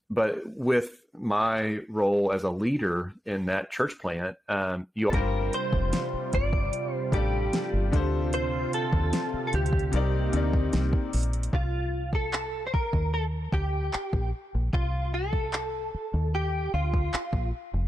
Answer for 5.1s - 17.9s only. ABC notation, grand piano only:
X:1
M:4/4
L:1/8
Q:1/4=75
K:Gm
V:1 name="Grand piano"
[G,DFGc]3 z2 [G,DFAd]2 [D,DFAc]- | [D,DFAc]2 z2 [C,CEBd] [C,CEBd]2 z | z8 | z8 |]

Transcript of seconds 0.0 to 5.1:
but with my role as a leader in that church plant, um, you